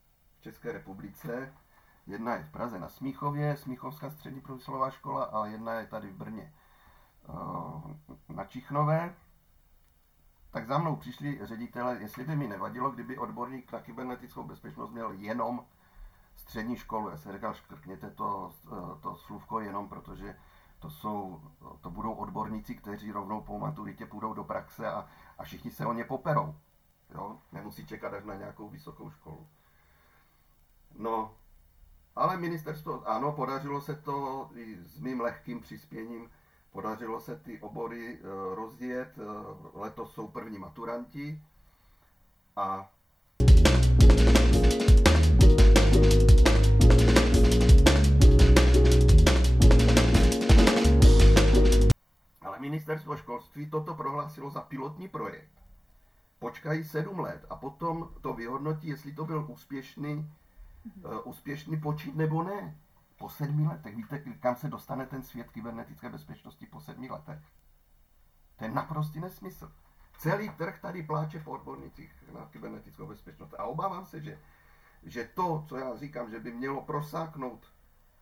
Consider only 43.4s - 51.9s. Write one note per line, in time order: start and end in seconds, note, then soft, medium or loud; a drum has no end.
43.40 44.00 C#4 medium
43.40 44.02 D#4 medium
43.40 44.02 F#4 medium
43.40 44.02 G#4 loud
43.48 43.67 D#2 loud
43.48 kick loud
43.48 closed hi-hat medium
43.57 closed hi-hat soft
43.65 43.99 B1 medium
43.65 snare loud
43.65 closed hi-hat medium
43.75 snare soft
43.82 closed hi-hat medium
43.98 44.69 A#1 loud
43.98 44.49 A#3 medium
43.98 44.51 C#4 medium
43.98 44.51 F4 medium
43.98 44.52 G#4 loud
43.98 kick loud
43.98 closed hi-hat medium
44.10 snare soft
44.17 snare soft
44.17 closed hi-hat medium
44.27 snare soft
44.35 snare loud
44.35 closed hi-hat medium
44.44 snare soft
44.51 45.38 A#3 medium
44.51 45.38 C#4 medium
44.51 45.39 F4 medium
44.51 45.40 G#4 medium
44.51 kick medium
44.51 closed hi-hat medium
44.51 open hi-hat medium
44.62 snare soft
44.71 closed hi-hat medium
44.80 snare soft
44.80 closed hi-hat soft
44.88 kick loud
44.88 closed hi-hat medium
44.97 closed hi-hat soft
45.06 45.34 D#2 medium
45.06 snare loud
45.06 closed hi-hat medium
45.15 snare soft
45.23 closed hi-hat medium
45.32 45.40 G#1 loud
45.39 46.10 G#1 loud
45.39 45.90 B3 medium
45.39 45.91 D#4 medium
45.39 45.92 F#4 medium
45.39 45.92 A#4 medium
45.39 kick loud
45.39 closed hi-hat medium
45.49 closed hi-hat soft
45.58 kick medium
45.58 snare medium
45.58 closed hi-hat medium
45.76 snare loud
45.76 closed hi-hat medium
45.85 snare soft
45.91 46.78 B3 medium
45.91 46.79 D#4 medium
45.91 46.79 F#4 medium
45.91 46.80 A#4 medium
45.91 closed hi-hat medium
46.02 snare soft
46.11 46.30 G#1 medium
46.11 closed hi-hat loud
46.11 closed hi-hat medium
46.20 closed hi-hat soft
46.29 46.48 B1 loud
46.29 kick loud
46.29 closed hi-hat medium
46.38 closed hi-hat soft
46.46 46.80 G#1 loud
46.46 snare loud
46.46 closed hi-hat medium
46.55 snare soft
46.63 closed hi-hat medium
46.79 47.71 A#1 loud
46.79 47.30 A#3 medium
46.79 47.31 C#4 medium
46.79 47.32 F4 medium
46.79 47.33 G#4 medium
46.79 kick loud
46.79 closed hi-hat medium
46.90 snare soft
46.98 snare soft
46.98 closed hi-hat medium
47.08 snare medium
47.08 snare soft
47.16 snare loud
47.16 closed hi-hat medium
47.25 snare soft
47.32 48.18 A#3 medium
47.32 48.18 C#4 medium
47.32 48.20 F4 medium
47.32 48.20 G#4 medium
47.32 kick medium
47.32 closed hi-hat medium
47.32 open hi-hat medium
47.43 snare soft
47.52 closed hi-hat medium
47.60 snare soft
47.60 closed hi-hat soft
47.69 48.20 C#2 loud
47.69 kick loud
47.69 closed hi-hat medium
47.78 closed hi-hat soft
47.86 snare loud
47.86 closed hi-hat medium
47.95 snare soft
48.04 closed hi-hat medium
48.19 48.90 B1 loud
48.19 48.70 C#4 medium
48.19 48.72 D#4 medium
48.19 48.72 F#4 medium
48.19 48.73 G#4 loud
48.19 kick loud
48.19 closed hi-hat loud
48.19 closed hi-hat medium
48.31 closed hi-hat soft
48.39 kick medium
48.39 snare medium
48.39 closed hi-hat medium
48.56 snare loud
48.56 closed hi-hat loud
48.56 closed hi-hat medium
48.66 snare soft
48.72 49.59 C#4 medium
48.72 49.59 D#4 medium
48.72 49.60 F#4 medium
48.72 49.61 G#4 loud
48.72 closed hi-hat medium
48.84 snare soft
48.91 49.11 B1 loud
48.91 closed hi-hat medium
48.91 closed hi-hat loud
49.01 closed hi-hat soft
49.08 49.28 D#2 loud
49.08 kick loud
49.08 closed hi-hat medium
49.18 closed hi-hat soft
49.26 49.60 B1 medium
49.26 snare loud
49.26 closed hi-hat medium
49.36 snare soft
49.44 closed hi-hat medium
49.60 50.31 A#1 loud
49.60 50.11 A#3 medium
49.60 50.12 C#4 medium
49.60 50.13 F4 medium
49.60 50.13 G#4 loud
49.60 kick loud
49.60 closed hi-hat medium
49.60 closed hi-hat loud
49.71 snare soft
49.78 snare soft
49.78 closed hi-hat medium
49.87 snare medium
49.87 snare soft
49.97 snare loud
49.97 closed hi-hat loud
49.97 closed hi-hat medium
50.06 snare soft
50.12 50.55 A#3 medium
50.12 50.56 C#4 medium
50.12 50.57 F4 medium
50.12 50.58 G#4 medium
50.12 kick medium
50.12 snare loud
50.12 closed hi-hat medium
50.12 open hi-hat medium
50.24 snare soft
50.24 closed hi-hat soft
50.32 closed hi-hat loud
50.32 closed hi-hat medium
50.41 snare soft
50.41 closed hi-hat soft
50.49 kick loud
50.49 snare loud
50.49 closed hi-hat medium
50.57 50.99 A#3 loud
50.57 51.00 C#4 medium
50.57 51.00 F4 medium
50.57 51.01 G#4 loud
50.57 snare loud
50.57 closed hi-hat medium
50.57 closed hi-hat soft
50.66 snare loud
50.66 closed hi-hat medium
50.76 snare loud
50.76 snare soft
50.76 closed hi-hat medium
50.85 51.00 C#2 medium
50.85 closed hi-hat medium
51.00 51.71 G#1 loud
51.00 51.51 B3 medium
51.00 51.52 D#4 medium
51.00 51.53 F#4 medium
51.00 51.54 A#4 medium
51.00 kick loud
51.00 closed hi-hat medium
51.00 crash medium
51.11 closed hi-hat soft
51.20 kick medium
51.20 snare medium
51.20 closed hi-hat medium
51.36 snare loud
51.36 closed hi-hat medium
51.36 closed hi-hat loud
51.46 snare soft
51.53 51.92 B3 medium
51.53 51.92 D#4 medium
51.53 51.92 F#4 medium
51.53 51.92 A#4 medium
51.53 closed hi-hat medium
51.64 snare soft
51.72 51.91 G#1 medium
51.72 closed hi-hat loud
51.72 closed hi-hat medium
51.81 closed hi-hat soft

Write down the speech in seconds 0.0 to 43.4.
v České republice, jedna je v Praze na Smíchově, Smíchovská střední průmyslová škola, a jedna je tady v Brně uh, na Čichnové, tak za mnou přišli ředitele, jestli by mi nevadilo, kdyby odborník na kybernetickou bezpečnost měl jenom střední školu. Já jsem říkal, škrkněte to, to slůvko jenom, protože to, jsou, to budou odborníci, kteří rovnou po maturitě půjdou do praxe a, a všichni se o ně poperou. Jo? Nemusí čekat až na nějakou vysokou školu. No, ale ministerstvo, ano, podařilo se to i s mým lehkým přispěním Podařilo se ty obory eh, rozjet, eh, letos jsou první maturanti, a,